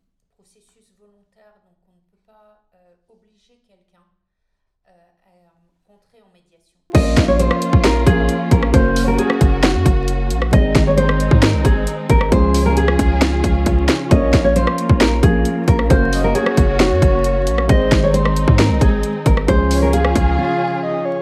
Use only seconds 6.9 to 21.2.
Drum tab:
CC |x---------------|----------------|----------------|----------------|
HH |x-x-x-x-x-x-x-x-|x-o-x-x-x-x-x-x-|x-x-x-x-x-x-x-x-|x-o-x-x-x-x-x-x-|
SD |--o--r--o------r|-----r--o------r|--o--r--o------r|-----r--o-----o-|
BD |o-o----o--o---o-|o-----o---o-----|o-o----o--o---o-|o-----o---o-o---|

CC |----------------|----------------|----------------|----------------|
HH |x-x-x-x-x-x-x-x-|x-o-x-x-x-x-x-x-|x-x-x-x-x-x-x-x-|x-o-x-x---------|
SD |--o--r--o------r|-----r--o------r|--o--r--o------r|-----r----------|
BD |o-o----o--o---o-|o-----o---o-----|o-o----o--o---o-|o-----o---------|